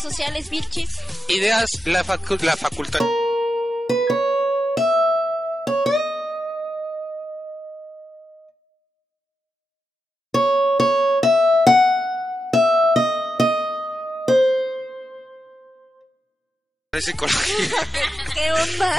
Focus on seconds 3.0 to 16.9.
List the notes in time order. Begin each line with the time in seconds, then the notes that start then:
3.00 A#4
3.89 B4
4.10 C#5
4.77 E5
5.67 C#5
5.86 D#5
10.34 C#5
10.80 C#5
11.23 E5
11.67 F#5
12.53 E5
12.96 D#5
13.40 D#5
14.28 C5